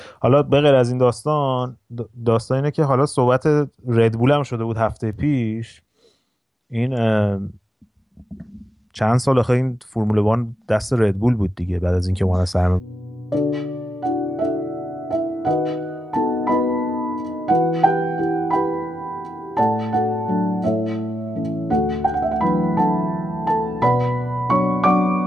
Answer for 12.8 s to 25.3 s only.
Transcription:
felt piano
Already playing: B2 B3 D4 F#4 B4
13.32 D3 D4 F#4 A4 D5
14.02 D4 E4 F#4 F#5
14.39 D4 E4 F#4 A4 E5
15.11 E4 E5
15.45 D#3 F#4 B4 D#5 F#5
16.13 B3 D#4 F#4 A4 A5
16.47 B3 D#4 F#4 B4 D#5 B5
17.48 E3 F#4 B4 F#5
17.83 G4 B4 G5
18.18 E4 G4
18.50 E4 G4 B4 G5 B5
19.57 A2 A4 D5 F#5 A5
19.92 F#4 A4 F#5
20.28 F#3 A3 D4
20.64 A2 E4 A4 C#5 E5
21.35 E3 A3 C#4
21.70 D2 F#4 A4 F#5
22.04 G5
22.14 F#5
22.22 E5
22.31 F#5
22.41 E3 F#3 D4 B4 B5
22.77 E3 F#3 D4 A4 F#5 A5
23.47 A4 A5
23.82 B2 B4 D5 F#5 B5
24.49 F#3 B3 D4 C#5 C#6
24.84 F#3 B3 D4 D5 F#5 D6

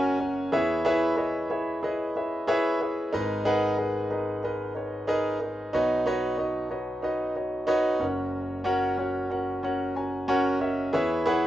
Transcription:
grand piano
Already playing: F#1 F#2 C#4 F#4 A#4 C#5 E5 F#5 G#5
0.19 C#4 F#4 A#4 C#5 F#5
0.52 E2 E3 E4 G#4 B4 C#5 E5
0.85 E4 G#4 B4 C#5 E5
1.16 E4 G#4 B4 C#5 D#5
1.50 E4 G#4 B4 C#5 E5
1.83 E4 G#4 B4 C#5 D#5
2.16 E4 G#4 B4 C#5 E5
2.47 E4 G#4 B4 C#5 E5
2.81 E4 G#4 B4 C#5
3.13 G#1 G#2 D#4 G#4 A#4 B4 D#5
3.45 D#4 G#4 A#4 B4 F#5
3.77 D#4 G#4 A#4 B4 D#5
4.10 D#4 G#4 A#4 B4 D#5
4.43 D#4 G#4 A#4 B4 D#5
4.75 D#4 G#4 A#4 B4 C#5
5.07 D#4 G#4 A#4 B4 D#5
5.40 D#4 G#4 A#4 B4 D#5
5.73 B1 B2 D#4 F#4 B4 C#5 D#5
6.06 D#4 F#4 B4 C#5 D#5
6.38 D#4 F#4 B4 C#5 D#5
6.70 D#4 F#4 B4 C#5 D#5
7.02 D#4 F#4 B4 C#5 D#5
7.35 D#4 F#4 B4 C#5 D#5
7.67 D#4 F#4 B4 C#5 D#5
8.00 F#1 F#2 C#4 F#4 A#4 C#5 F#5
8.64 C#4 F#4 A#4 C#5 F#5
8.97 C#4 F#4 A#4 C#5 F#5
9.30 C#4 F#4 A#4 C#5 F#5
9.63 C#4 F#4 A#4 C#5 F#5
9.95 C#4 F#4 A#4 C#5 G#5 A#5
10.28 C#4 F#4 A#4 C#5 F#5 G#5
10.45 F#5
10.60 C#4 F#4 A#4 C#5 D#5 E5
10.93 E2 E3 E4 G#4 B4 C#5 E5
11.26 E4 G#4 B4 C#5 F#5

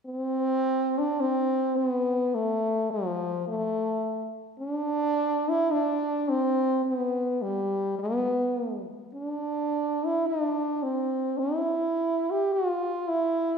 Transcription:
french horn
0.06 C4
0.99 D4
1.20 C4
1.77 B3
2.35 A3
2.91 F3
3.48 A3
4.59 D4
5.50 E4
5.72 D4
6.29 C4
6.85 B3
7.42 G3
7.99 B3
9.14 D4
10.05 E4
10.27 D4
10.83 C4
11.39 E4
12.31 G4
12.53 F4
13.08 E4

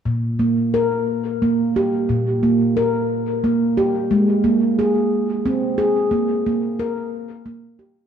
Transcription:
handpan
0.06 A#2
0.39 A#3
0.74 A#4
1.42 A#3
1.76 G4
2.09 A#2
2.43 A#3
2.77 A#4
3.44 A#3
3.77 G4
4.11 G#3
4.44 A#3
4.79 G#4
5.46 C4
5.78 G#4
6.11 A#3
6.46 A#3
6.79 A#4
7.46 A#3
7.79 G4

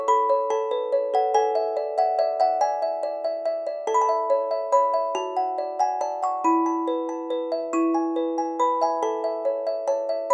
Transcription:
music box
Already playing: C#5
0.08 A4 B5
0.29 C#5
0.50 A4 A5
0.71 B4
0.92 C#5
1.14 A4 F#5
1.34 A4 G#5
1.55 E5
1.77 D5
1.98 E5 F#5
2.19 D5 E5
2.40 E5 F#5
2.61 D5 G#5
2.82 E5
3.03 D5
3.24 E5
3.45 E5
3.67 D5
3.87 A4 A5
3.94 B5
4.01 A5
4.09 E5
4.30 C#5
4.51 E5
4.72 C#5 B5
4.94 E5
5.15 F#4 A5
5.37 F#5
5.58 D5
5.79 F#5 G#5
6.01 D5 A5
6.23 F#5 C#6
6.44 E4 B5
6.66 A5
6.88 B4
7.09 A5
7.30 B4
7.52 E5
7.73 E4 C#6
7.94 G#5
8.16 B4
8.38 G#5
8.59 B4 B5
8.81 E5 G#5
9.03 A4 A5
9.24 E5
9.45 C#5
9.67 E5
9.88 C#5 A5
10.09 E5
10.30 C#5 B5

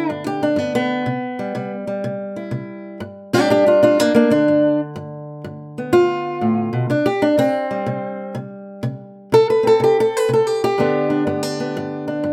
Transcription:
steel-string acoustic guitar
Already playing: D3 B3 D4 E4
0.10 G2 D4
0.27 G4
0.43 D4
0.56 G2 B3
0.75 B3
1.06 C3
1.39 G3
1.55 C3 G3
1.87 G3
2.04 C3
2.36 E4
2.51 C3
3.00 G2
3.33 G3 D4 G4
3.49 G2 D4 G4
3.67 D4 F4
3.83 D4 F4
3.99 G2 A#3 D4
4.15 A#3 D4
4.30 D3 D4
4.48 G2
4.96 G2
5.44 G2
5.78 B3
5.93 G2 F4
6.41 A2
6.73 B2
6.90 C3 D4
7.06 G4
7.22 D4
7.38 C3 C4
7.71 G3
7.86 C3
8.35 C3
8.83 C3
9.32 C3 A4
9.50 B4
9.63 C4
9.67 A4
9.80 C3 G4
10.00 A4
10.17 B4
10.29 C3
10.34 A4
10.47 G4
10.64 G4
10.78 G2 D3 B3 D4
11.10 D4
11.27 G2 B3
11.43 D4
11.60 B3
11.77 G2
12.08 D4
12.24 G2

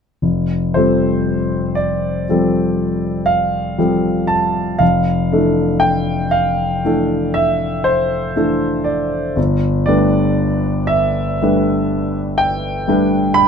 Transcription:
grand piano
0.22 F1
0.74 F3 G3 C4 A4 C5
1.75 D5
2.29 F3 G3 C4 A4
3.26 F5
3.78 F3 G3 C4 A4
4.27 A5
4.79 F1 F5
5.32 E3 A3 D4 A4
5.80 G5
6.31 F5
6.85 E3 A3 D4 A4
7.34 E5
7.84 C5
8.36 E3 A3 D4 A4
8.84 D5
9.36 G1
9.86 G3 A3 D4 B4 D5
10.87 E5
11.42 G3 A3 D4 B4
12.38 G5
12.88 G3 A3 D4 B4
13.34 B5

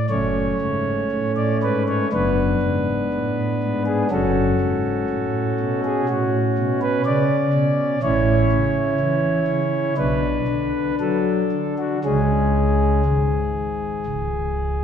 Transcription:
pipe organ
0.10 F#1 F#2 A3 C#4 C#5
0.61 G#2
1.12 A2
1.36 D5
1.63 G#2 B4
1.88 C#5
2.12 F#1 F#2 B3 D4 B4
2.63 G#2
3.14 A2
3.63 G#2
3.86 G#4
4.11 F#1 F#2 C#4 F#4 A4
4.61 G#2
5.10 A2
5.60 B2
5.85 G#4
6.09 A2 F#4
6.58 B2
6.82 B4
7.05 C#3 D5
7.53 B2
8.03 A1 A2 C#4 E4 C#5
8.52 C#3
9.00 E3
9.48 C#3
9.97 B1 B2 D4 B4
10.48 D3
11.00 F#3 A4
11.52 D3
11.78 F#4
12.04 C#2 C#3 G#3 C#4 G#4
13.05 G#1 G#2
14.06 C#1 C#2

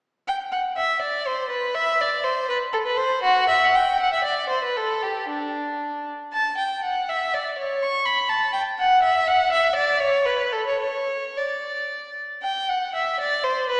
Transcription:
violin
0.28 G5
0.52 F#5
0.77 E5
1.02 D5
1.26 C5
1.50 B4
1.75 E5
2.01 D5
2.24 C5
2.49 B4
2.73 A4
2.86 B4
2.97 C5
3.23 F#4
3.49 E5
3.64 F#5
3.76 G5
4.00 F#5
4.13 E5
4.25 D5
4.49 C5
4.64 B4
4.77 A4
5.03 G4
5.29 D4
6.33 A5
6.57 G5
6.83 F#5
7.09 E5
7.34 D5
7.59 C#5
7.82 C#6
8.06 B5
8.29 A5
8.53 G5
8.79 F#5
9.02 E5
9.27 F#5
9.52 E5
9.76 D5
10.00 C#5
10.26 B4
10.53 A4
10.67 C#5
10.80 C#5
11.37 D5
12.43 G5
12.69 F#5
12.95 E5
13.20 D5
13.44 C5
13.69 B4

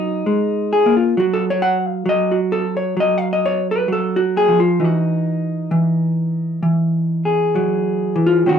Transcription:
hollow-body jazz guitar
Already playing: F#3 C#4 D#4
0.26 G#3
0.73 G#4
0.86 A#3
0.97 F4
1.17 F#3 F#4
1.33 A4
1.50 C#5
1.62 F#5
1.87 F5
2.06 F#3 D#5
2.31 F#4
2.52 A4
2.77 C#5
2.97 F#3 D#5
3.18 F5
3.33 D#5
3.46 C#5
3.71 B4
3.88 F#3
3.92 A4
4.16 F#4
4.37 G#4
4.49 F3
4.60 F4
4.80 E3 D#4
4.84 F#4
5.71 E3
6.63 E3
7.25 G#4
7.55 F#3
8.16 E3
8.26 F4
8.46 D#3 F#3 C#4 F#4

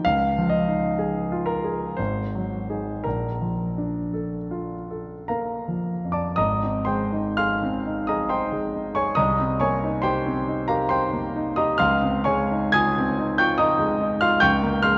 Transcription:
grand piano
0.05 C#2 F5
0.38 F3
0.49 D#5
0.68 D#4
0.99 G#4
1.32 F4
1.46 A#4
1.64 G#4
1.97 G#1 C5
2.35 F#3
2.69 D#4 G#4
3.04 A#1 A#4
3.41 F3
3.78 D4
4.14 A4
4.51 F4
4.91 A4
5.28 A#3 A#4 F5 A#5
5.68 F3
6.05 F2
6.12 D5 A5 D6
6.36 G#1 D#5 A#5 D#6
6.63 C4
6.85 G#3 C5 G5 C6
7.13 D#4
7.37 G#4 F5 C6 F6
7.63 C4
7.86 D#4
8.07 G#4 D#5 A#5 D#6
8.29 D#4 C5 G5 C6
8.52 G#3
8.74 D#4
8.95 G#4 C#5 G#5 C#6
9.15 C2 D#5 A#5 D#6
9.39 C4
9.60 A#3 C#5 G#5 C#6
9.84 D#4
10.02 G4 C5 G5 C6
10.26 C4
10.48 D#4
10.68 G4 A#4 F5 A#5
10.89 D#4 C5 G5 C6
11.13 A#3
11.36 D#4
11.56 G4 D#5 A#5 D#6
11.78 C#2 F5 C6 F6
12.02 C4
12.24 G#3 C#5 G#5 C#6
12.51 D#4
12.72 F4 G#5 D#6 G#6
12.98 C4
13.19 D#4
13.38 F4 G5 C#6 G6
13.58 D#4 D#5 A#5 D#6
13.79 G#3
14.01 D#4
14.21 F4 F5 C6 F6
14.40 C#2 G5 C#6 G6
14.63 A#3
14.82 G#3 F5 C6 F6

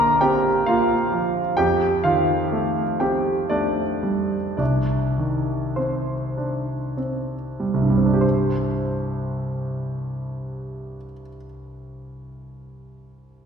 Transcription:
grand piano
Already playing: A#1 D3 A#3 A#4 C5 D5 A#5 C6 D6
0.21 C4 G4 G5
0.66 A#3 F4 F5
1.12 F3
1.57 F2 G4 G5
2.04 D#3 F4 F5
2.52 A3
3.00 C4 G4 G5
3.50 A3 D4 D5
4.03 G3
4.57 C2 D4 D5
5.18 D#3
5.76 C4 C5
6.37 D4
6.97 C4
7.60 G3
7.74 C2
7.82 G2
7.90 G3
7.97 C4
8.06 D4
8.13 G4
8.21 C5

